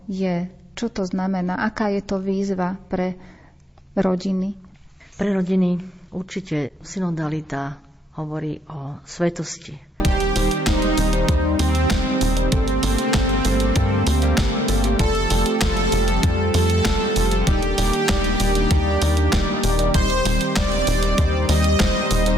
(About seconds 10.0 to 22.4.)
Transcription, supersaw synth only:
X:1
M:4/4
L:1/16
Q:1/4=97
K:Cdor
V:1 name="Supersaw synth"
G3 z E6 C6 | C16 | A3 z A6 A6 | G16 |
c3 z d6 e6 |]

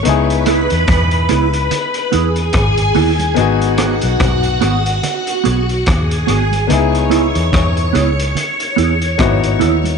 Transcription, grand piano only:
X:1
M:4/4
L:1/8
Q:"Swing 16ths" 1/4=72
K:C#m
V:1 name="Grand piano"
[B,DEG]8 | [B,DFG]8 | [B,DEG]6 [B,DEF]2 |]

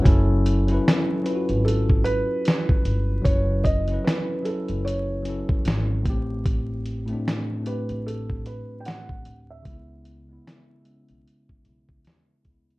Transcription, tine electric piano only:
X:1
M:4/4
L:1/16
Q:"Swing 16ths" 1/4=75
K:Alyd
V:1 name="Tine electric piano"
[F,CEA]2 z [F,CEB]2 z [F,CE^EF]4- [F,C=E^EF] z4 z | [F,CEB]2 z [F,CEB]2 z [F,CEA]2 z2 [F,CEA]2 z2 [A,,A,=C=G]2- | [A,,A,=C=G]2 z [A,,A,C=D]2 z [A,,A,CG]4- [A,,A,CG] z4 z | [C,G,B,E]2 z [C,G,B,E]2 z [C,G,B,C]2 z2 [C,G,B,E]2 z2 [C,G,B,E] z |]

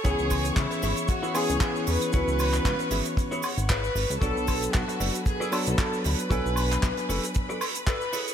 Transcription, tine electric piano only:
X:1
M:4/4
L:1/8
Q:"Swing 16ths" 1/4=115
K:Bdor
V:1 name="Tine electric piano"
[E,B,CG]4- [E,B,CG] [E,B,CG]3 | [E,B,CF]4- [E,B,CF] z3 | [F,B,DA]4- [F,B,DA] [F,B,DA]3 | [F,B,Dg]4- [F,B,Dg] z3 |]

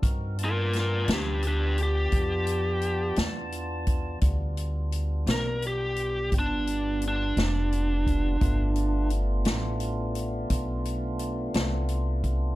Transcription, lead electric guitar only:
X:1
M:12/8
L:1/8
Q:3/8=57
K:Gmix
V:1 name="Lead electric guitar"
z [F_B] [FB] [DG] [DG] G4 z3 | z3 _B G2 D2 D4- | D2 z8 z2 |]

